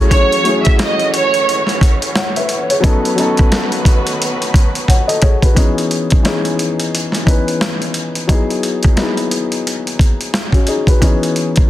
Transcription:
Already playing: E3 F#3 A3 C#4 E4 F#4 G#4 C#5
0.09 F#3 A3 C#4 E4 C#5, kick, closed hi-hat
0.14 G#4
0.32 closed hi-hat
0.43 F#3 A3 C#4 E4, closed hi-hat
0.47 G#4
0.63 E5, kick, closed hi-hat
0.79 D#5, snare, closed hi-hat
0.99 closed hi-hat
1.13 C#5, closed hi-hat
1.34 closed hi-hat
1.49 closed hi-hat
1.67 snare, closed hi-hat
1.81 kick, closed hi-hat
2.02 closed hi-hat
2.15 C#5 F#5, snare, closed hi-hat
2.36 B4 E5, closed hi-hat
2.49 closed hi-hat
2.70 G#4 C#5, closed hi-hat
2.80 D#3 F#3 A3 B3 C#4 D#4 F#4 B4, kick, closed hi-hat
2.85 A4
3.05 closed hi-hat
3.15 F#3 B3 C#4 D#4, closed hi-hat
3.20 A4
3.37 kick, closed hi-hat
3.52 snare, closed hi-hat
3.72 closed hi-hat
3.85 kick, closed hi-hat
4.07 closed hi-hat
4.22 closed hi-hat
4.42 closed hi-hat
4.54 kick, closed hi-hat
4.75 closed hi-hat
4.88 C#5 F#5, kick, closed hi-hat
5.08 A4 D#5, closed hi-hat
5.22 G#4 C#5, kick, closed hi-hat
5.42 F#4 B4, kick, closed hi-hat
5.54 E3 B3 C#4 D#4, kick, closed hi-hat
5.59 G#4
5.78 closed hi-hat
5.91 closed hi-hat
6.10 kick, closed hi-hat
6.22 E3 B3 C#4 D#4, snare, closed hi-hat
6.27 G#4
6.45 closed hi-hat
6.59 closed hi-hat
6.80 closed hi-hat
6.95 closed hi-hat
7.12 snare, closed hi-hat
7.24 E3 B3 C#4 D#4, kick
7.28 B4, closed hi-hat
7.48 closed hi-hat
7.61 snare, closed hi-hat
7.82 closed hi-hat
7.94 closed hi-hat
8.15 closed hi-hat
8.27 F#3 B3 D#4 E4, kick, closed hi-hat
8.32 G#4
8.50 closed hi-hat
8.63 closed hi-hat
8.83 kick, closed hi-hat
8.96 F#3 B3 D#4 E4, snare, closed hi-hat
9.01 G#4
9.17 closed hi-hat
9.31 closed hi-hat
9.52 closed hi-hat
9.67 closed hi-hat
9.87 closed hi-hat
9.99 kick, closed hi-hat
10.21 closed hi-hat
10.34 snare, closed hi-hat
10.52 C#4 F#4, kick, closed hi-hat
10.67 D#4 G#4, closed hi-hat
10.87 F#4 B4, kick, closed hi-hat
11.00 E3 B3 C#4 D#4, kick, closed hi-hat
11.05 G#4
11.23 closed hi-hat
11.36 closed hi-hat
11.56 kick, closed hi-hat

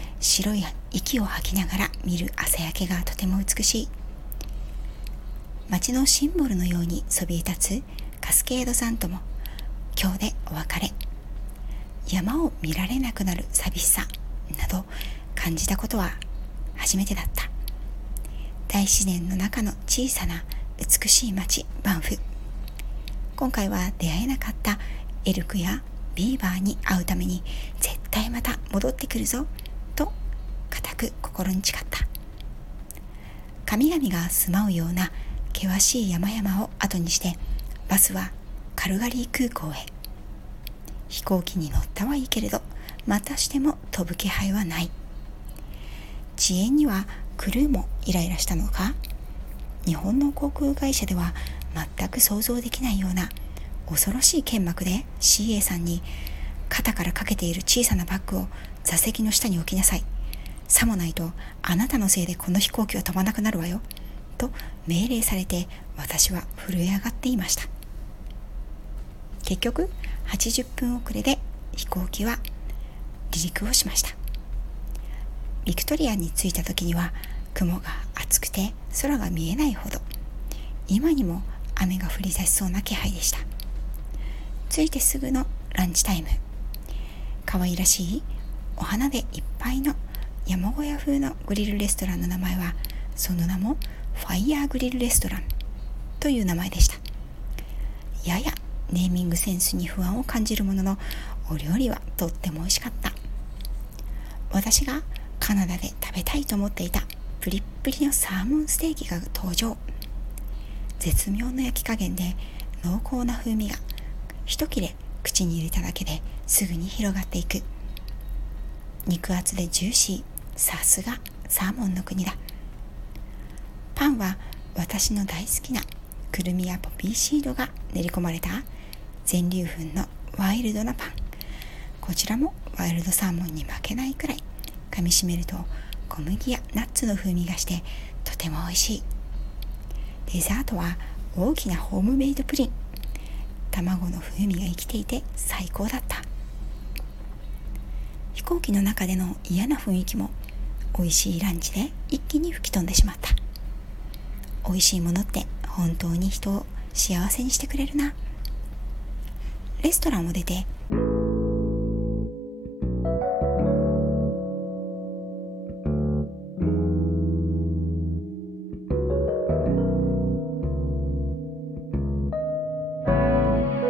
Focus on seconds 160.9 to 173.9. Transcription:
Already playing: A3
160.91 A1 C#4 G#4
160.98 B4
162.65 muted fingered electric bass stroke
162.82 B1
163.05 B4 E5
163.21 C#5 F#5, muted fingered electric bass stroke
163.41 C#2 B4 E5
163.56 D2 F#3 D4
163.62 E4 C#5
165.69 muted fingered electric bass stroke
165.86 D2
166.57 F#3 D#4
166.62 E2 E4
166.67 G#4
168.73 muted fingered electric bass stroke
168.90 C#2 F#4 B4
169.10 G#4 C#5
169.28 A#4 D#5, muted fingered electric bass stroke
169.49 D#2 B4 E5
169.61 D#3 B3
169.66 B1 C#4
169.71 G#4
169.77 A#4
170.63 C#2
171.77 muted fingered electric bass stroke
171.93 C#2
172.33 D#5
173.06 A1 C#3 E3 G#3 B3 C#4 E4 C#5, muted conga
173.44 muted conga, high conga
173.67 muted fingered electric bass stroke
173.83 B4

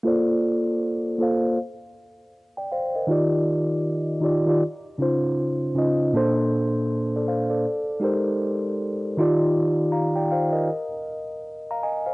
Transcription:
0.03 A#3 F4 A4 C5
0.08 D5
1.18 A#3 F4 A4 C5
1.23 F5
2.57 D5 G5
2.72 C5 F5
2.95 A#4 D#5
3.07 D#3 D#4 F4 G4
3.11 D5
4.21 D#3 D#4 F4 G4
4.25 D5
4.46 D#3 D#4 F4 G4
4.50 D5
4.98 C#3 C#4 D#4 F4
5.02 C5
5.74 C#3 C#4 D#4 F4
5.78 D#5
6.13 A#2 A#3 D4 A4
6.17 C5
7.16 A4 D5
7.28 C5 F5
7.50 A4 D5
8.00 G#3 D#4 G4 A#4
8.04 C5
9.17 D#3 D#4 F4 G4
9.21 D5
9.92 F5 A#5
10.16 D5 G5
10.32 C5 F5
10.52 A#4 D#5
11.71 F5 A#5
11.83 D#5 G#5
12.06 C5 F5

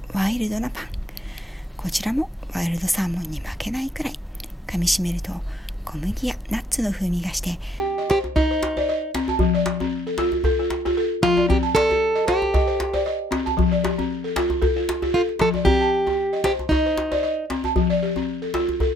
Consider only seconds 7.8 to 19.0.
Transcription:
Already playing: G4
7.98 D#5, djembe slap
8.10 G4 C5, djembe slap
8.24 djembe tone
8.36 D#4 D#5, djembe slap, djembe bass
8.51 C5
8.63 djembe slap
8.77 C5 D5, djembe slap, djembe tone
8.88 D#5, djembe slap
9.14 C4, djembe slap
9.28 A5, djembe tone
9.39 F3, djembe bass
9.55 D5
9.66 djembe slap
9.80 C4, djembe tone
10.07 A4, djembe slap
10.18 F4, djembe slap
10.32 djembe tone
10.44 A4, djembe slap, djembe bass
10.59 F4
10.70 djembe slap
10.85 F4 G4, djembe slap, djembe tone
10.97 A4, djembe slap
11.22 F3 F4, djembe slap
11.37 D5, djembe tone
11.49 C4 G4, djembe bass
11.63 A5
11.75 A4 D5, djembe slap
11.89 G4, djembe tone
12.15 D#5, djembe slap
12.28 G4 C5, djembe slap
12.42 djembe tone
12.54 D#5, djembe slap, djembe bass
12.67 C5
12.80 djembe slap
12.94 C5 D5, djembe slap, djembe tone
13.05 D#5, djembe slap
13.31 C4, djembe slap
13.46 A5, djembe tone
13.57 F3, djembe slap, djembe bass
13.72 D5, djembe slap
13.84 G4, djembe slap
13.98 C4, djembe tone
14.24 A4
14.36 F4, djembe slap
14.50 djembe slap, djembe tone
14.62 A4, djembe bass
14.76 F4
14.89 djembe slap
15.02 F4 G4, djembe slap, djembe tone
15.14 F4 A4
15.29 djembe slap
15.39 F3 A4, djembe slap
15.54 D5, djembe tone
15.65 C4 G4, djembe bass
15.81 A5
16.06 G4, djembe tone
16.33 D#5, djembe slap
16.44 G4 C5, djembe slap
16.59 djembe tone
16.69 D#4 D#5, djembe slap, djembe bass
16.86 C5
16.98 djembe slap
17.11 C5 D5, djembe slap, djembe tone
17.23 D#5, djembe slap
17.50 C4, djembe slap
17.64 A5, djembe tone
17.76 F3, djembe bass
17.90 D5
18.03 G4
18.16 C4, djembe tone
18.42 A4, djembe slap
18.54 F4, djembe slap
18.69 djembe tone
18.80 A4, djembe slap, djembe bass

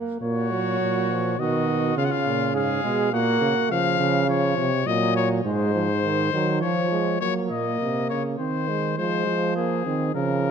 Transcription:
Already playing: A#3
0.21 A#2 A#3 F#4 C#5
0.51 F#3
0.81 A#2
1.11 F3
1.39 B2 D#3 F#4 D#5
1.97 C#3 F4 F5
2.05 F#5
2.11 F5
2.26 A#2
2.55 G#2 G#4 F5
2.83 B2 G#3
3.13 A#2 A#3 F#4 F#5
3.41 C#3
3.71 C#3 F3 F5
4.00 C#3
4.28 F3 C#5
4.58 C3
4.86 A#2 F#3 D#5
5.16 C#5
5.45 G#2 G#3 C5
5.75 F3
6.04 D#3
6.33 D#3 F#3
6.61 F3 C#5
6.91 G#3
7.21 F#3 A#3 C#5
7.50 A#2 D#5
7.81 C3
8.10 C#3 C#5
8.39 D#3 C4 C5
8.69 G#3
8.98 F3 G#3 C5
9.27 F3
9.56 A#3 G#4
9.86 D#3 C4
10.14 C#3 F3 A#4

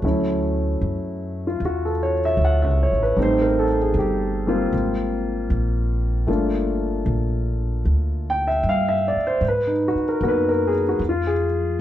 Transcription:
Already playing: F#4
0.02 D2 F#3 A3 C#4 E4
0.81 F#2
1.47 F4
1.60 E2
1.65 F#4
1.85 A4
2.03 C#5
2.25 E5
2.37 D2
2.45 F#5
2.62 C#2 E5
2.83 C#5
2.92 A1
3.03 B4
3.16 A1 G3 A3 C4 D#4
3.23 C5
3.42 A#4
3.59 A4
3.82 G#4
3.94 G1
3.99 G4
4.47 G3 A#3 C4 F4
4.72 G#1
5.50 A#1
6.27 G1 A3 A#3 D4 F4
7.06 A#1
7.85 D2
8.30 G5
8.47 E5
8.63 G2
8.69 F5
8.89 E5
9.08 D5
9.16 muted upright bass stroke
9.27 C5
9.41 G#2
9.48 B4
9.67 D#4
9.88 F#4
9.95 muted upright bass stroke
10.09 A#4
10.21 F#2 A#3 B3 D#4 F#4
10.28 B4
10.49 A#4
10.67 G#4
10.89 F#4
10.99 F2
11.09 F4
11.27 G#4

